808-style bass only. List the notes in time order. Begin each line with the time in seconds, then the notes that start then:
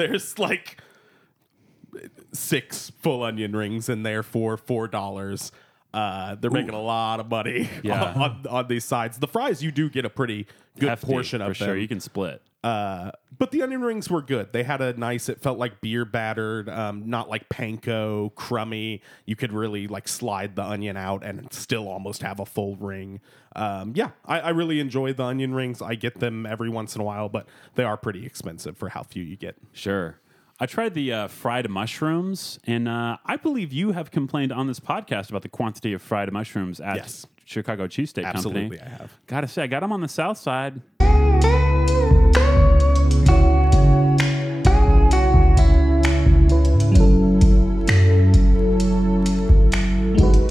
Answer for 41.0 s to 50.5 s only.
Already playing: C#2
42.11 C#2
42.57 C#2
43.26 C#2
43.73 C#3
44.65 B1
45.34 C#2
46.26 C#2
46.73 G#2
46.96 F#1
47.42 F#1
47.88 F#2
48.34 F#1
49.50 F#1
49.96 G#1
50.19 G#1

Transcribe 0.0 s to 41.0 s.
There's like six full onion rings in there for four dollars. Uh, they're making a lot of money Yeah. on, on these sides. The fries, you do get a pretty good Hefty, portion of for sure. You can split. Uh, but the onion rings were good. They had a nice. It felt like beer battered, um, not like panko, crummy. You could really like slide the onion out and still almost have a full ring. Um, yeah, I, I really enjoy the onion rings. I get them every once in a while, but they are pretty expensive for how few you get. Sure. I tried the uh, fried mushrooms, and uh, I believe you have complained on this podcast about the quantity of fried mushrooms at Yes. Chicago Cheesesteak Absolutely, Company. I have. Gotta say, I got them on the south side.